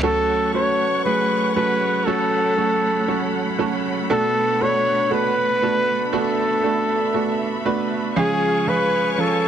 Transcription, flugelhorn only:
0, 0, Header, 1, 2, 480
1, 0, Start_track
1, 0, Key_signature, 3, "minor"
1, 0, Tempo, 1016949
1, 13, Time_signature, 4, 2, 24, 8
1, 4473, End_track
2, 0, Start_track
2, 0, Title_t, "Flugelhorn"
2, 0, Program_c, 0, 56
2, 20, Note_on_c, 0, 69, 99
2, 240, Note_off_c, 0, 69, 0
2, 256, Note_on_c, 0, 73, 93
2, 478, Note_off_c, 0, 73, 0
2, 493, Note_on_c, 0, 71, 90
2, 716, Note_off_c, 0, 71, 0
2, 730, Note_on_c, 0, 71, 96
2, 967, Note_on_c, 0, 69, 88
2, 974, Note_off_c, 0, 71, 0
2, 1690, Note_off_c, 0, 69, 0
2, 1943, Note_on_c, 0, 69, 103
2, 2180, Note_on_c, 0, 73, 101
2, 2187, Note_off_c, 0, 69, 0
2, 2417, Note_off_c, 0, 73, 0
2, 2424, Note_on_c, 0, 71, 102
2, 2880, Note_off_c, 0, 71, 0
2, 2908, Note_on_c, 0, 69, 81
2, 3602, Note_off_c, 0, 69, 0
2, 3862, Note_on_c, 0, 68, 103
2, 4099, Note_on_c, 0, 71, 101
2, 4106, Note_off_c, 0, 68, 0
2, 4305, Note_off_c, 0, 71, 0
2, 4305, Note_on_c, 0, 71, 77
2, 4343, Note_on_c, 0, 69, 93
2, 4350, Note_off_c, 0, 71, 0
2, 4473, Note_off_c, 0, 69, 0
2, 4473, End_track
0, 0, End_of_file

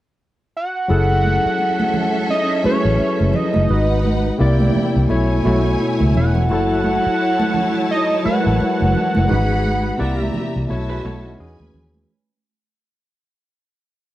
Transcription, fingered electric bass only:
0, 0, Header, 1, 3, 480
1, 0, Start_track
1, 0, Tempo, 699301
1, 618, Time_signature, 4, 2, 24, 8
1, 9710, End_track
2, 0, Start_track
2, 0, Title_t, "Fingered electric bass"
2, 0, Program_c, 0, 33
2, 619, Note_on_c, 0, 30, 101
2, 942, Note_off_c, 0, 30, 0
2, 1956, Note_on_c, 0, 33, 71
2, 2042, Note_off_c, 0, 33, 0
2, 2201, Note_on_c, 0, 30, 70
2, 2285, Note_off_c, 0, 30, 0
2, 2444, Note_on_c, 0, 30, 67
2, 2526, Note_off_c, 0, 30, 0
2, 2542, Note_on_c, 0, 32, 99
2, 2950, Note_off_c, 0, 32, 0
2, 3023, Note_on_c, 0, 36, 86
2, 3226, Note_off_c, 0, 36, 0
2, 3406, Note_on_c, 0, 36, 90
2, 3488, Note_off_c, 0, 36, 0
2, 3504, Note_on_c, 0, 35, 90
2, 3706, Note_off_c, 0, 35, 0
2, 3743, Note_on_c, 0, 35, 78
2, 3946, Note_off_c, 0, 35, 0
2, 4123, Note_on_c, 0, 37, 70
2, 4207, Note_off_c, 0, 37, 0
2, 4225, Note_on_c, 0, 28, 75
2, 4467, Note_off_c, 0, 28, 0
2, 4467, Note_on_c, 0, 30, 106
2, 4788, Note_off_c, 0, 30, 0
2, 5811, Note_on_c, 0, 33, 74
2, 5892, Note_off_c, 0, 33, 0
2, 6054, Note_on_c, 0, 30, 74
2, 6133, Note_off_c, 0, 30, 0
2, 6294, Note_on_c, 0, 30, 69
2, 6373, Note_off_c, 0, 30, 0
2, 6393, Note_on_c, 0, 32, 97
2, 6798, Note_off_c, 0, 32, 0
2, 6868, Note_on_c, 0, 36, 96
2, 7070, Note_off_c, 0, 36, 0
2, 7249, Note_on_c, 0, 36, 78
2, 7331, Note_off_c, 0, 36, 0
2, 7347, Note_on_c, 0, 35, 82
2, 7550, Note_off_c, 0, 35, 0
2, 7584, Note_on_c, 0, 35, 80
2, 7788, Note_off_c, 0, 35, 0
2, 7827, Note_on_c, 0, 40, 85
2, 7943, Note_off_c, 0, 40, 0
2, 7962, Note_on_c, 0, 39, 71
2, 8047, Note_off_c, 0, 39, 0
2, 8058, Note_on_c, 0, 39, 84
2, 8265, Note_off_c, 0, 39, 0
2, 9710, End_track
3, 0, Start_track
3, 0, Title_t, "Muted fingered electric bass strokes"
3, 1000, Note_on_c, 9, 29, 43
3, 1069, Note_off_c, 9, 29, 0
3, 1818, Note_on_c, 9, 29, 41
3, 1887, Note_off_c, 9, 29, 0
3, 2059, Note_on_c, 9, 29, 37
3, 2128, Note_off_c, 9, 29, 0
3, 3265, Note_on_c, 9, 29, 42
3, 3333, Note_off_c, 9, 29, 0
3, 4849, Note_on_c, 9, 29, 47
3, 4917, Note_off_c, 9, 29, 0
3, 5669, Note_on_c, 9, 29, 42
3, 5737, Note_off_c, 9, 29, 0
3, 7111, Note_on_c, 9, 29, 43
3, 7180, Note_off_c, 9, 29, 0
3, 9710, End_track
0, 0, End_of_file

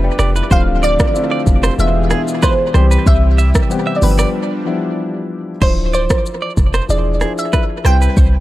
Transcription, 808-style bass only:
0, 0, Header, 1, 2, 480
1, 0, Start_track
1, 0, Tempo, 638298
1, 384, Time_signature, 4, 2, 24, 8
1, 6318, End_track
2, 0, Start_track
2, 0, Title_t, "808-style bass"
2, 0, Program_c, 0, 38
2, 0, Note_on_c, 0, 29, 100
2, 77, Note_off_c, 0, 29, 0
2, 144, Note_on_c, 0, 29, 91
2, 317, Note_off_c, 0, 29, 0
2, 385, Note_on_c, 0, 26, 119
2, 731, Note_off_c, 0, 26, 0
2, 1105, Note_on_c, 0, 29, 99
2, 1278, Note_off_c, 0, 29, 0
2, 1344, Note_on_c, 0, 28, 97
2, 1607, Note_off_c, 0, 28, 0
2, 2064, Note_on_c, 0, 36, 98
2, 2237, Note_off_c, 0, 36, 0
2, 2305, Note_on_c, 0, 36, 116
2, 2651, Note_off_c, 0, 36, 0
2, 3024, Note_on_c, 0, 31, 108
2, 3197, Note_off_c, 0, 31, 0
2, 4224, Note_on_c, 0, 26, 113
2, 4570, Note_off_c, 0, 26, 0
2, 4943, Note_on_c, 0, 29, 100
2, 5117, Note_off_c, 0, 29, 0
2, 5183, Note_on_c, 0, 28, 103
2, 5447, Note_off_c, 0, 28, 0
2, 5904, Note_on_c, 0, 36, 111
2, 6077, Note_off_c, 0, 36, 0
2, 6144, Note_on_c, 0, 36, 108
2, 6318, Note_off_c, 0, 36, 0
2, 6318, End_track
0, 0, End_of_file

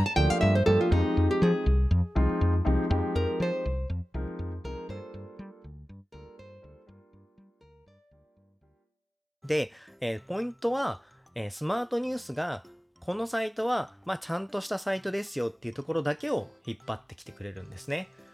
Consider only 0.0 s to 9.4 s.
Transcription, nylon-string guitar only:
0, 0, Header, 1, 2, 480
1, 0, Start_track
1, 0, Tempo, 497512
1, 877, Time_signature, 4, 2, 24, 8
1, 9087, End_track
2, 0, Start_track
2, 0, Title_t, "Nylon-string guitar"
2, 0, Program_c, 0, 24
2, 57, Note_on_c, 0, 81, 82
2, 151, Note_off_c, 0, 81, 0
2, 155, Note_on_c, 0, 79, 75
2, 291, Note_off_c, 0, 79, 0
2, 291, Note_on_c, 0, 77, 73
2, 390, Note_off_c, 0, 77, 0
2, 394, Note_on_c, 0, 76, 68
2, 519, Note_off_c, 0, 76, 0
2, 534, Note_on_c, 0, 72, 60
2, 634, Note_off_c, 0, 72, 0
2, 638, Note_on_c, 0, 69, 72
2, 761, Note_off_c, 0, 69, 0
2, 779, Note_on_c, 0, 65, 57
2, 881, Note_off_c, 0, 65, 0
2, 889, Note_on_c, 0, 63, 54
2, 1225, Note_off_c, 0, 63, 0
2, 1262, Note_on_c, 0, 67, 69
2, 1363, Note_off_c, 0, 67, 0
2, 1378, Note_on_c, 0, 68, 62
2, 2768, Note_off_c, 0, 68, 0
2, 3046, Note_on_c, 0, 70, 79
2, 3274, Note_off_c, 0, 70, 0
2, 3303, Note_on_c, 0, 72, 78
2, 3736, Note_off_c, 0, 72, 0
2, 4486, Note_on_c, 0, 70, 75
2, 4713, Note_off_c, 0, 70, 0
2, 4727, Note_on_c, 0, 72, 78
2, 5167, Note_off_c, 0, 72, 0
2, 5908, Note_on_c, 0, 70, 76
2, 6144, Note_off_c, 0, 70, 0
2, 6166, Note_on_c, 0, 72, 76
2, 6607, Note_off_c, 0, 72, 0
2, 7341, Note_on_c, 0, 70, 72
2, 7580, Note_off_c, 0, 70, 0
2, 7600, Note_on_c, 0, 74, 68
2, 8043, Note_off_c, 0, 74, 0
2, 9087, End_track
0, 0, End_of_file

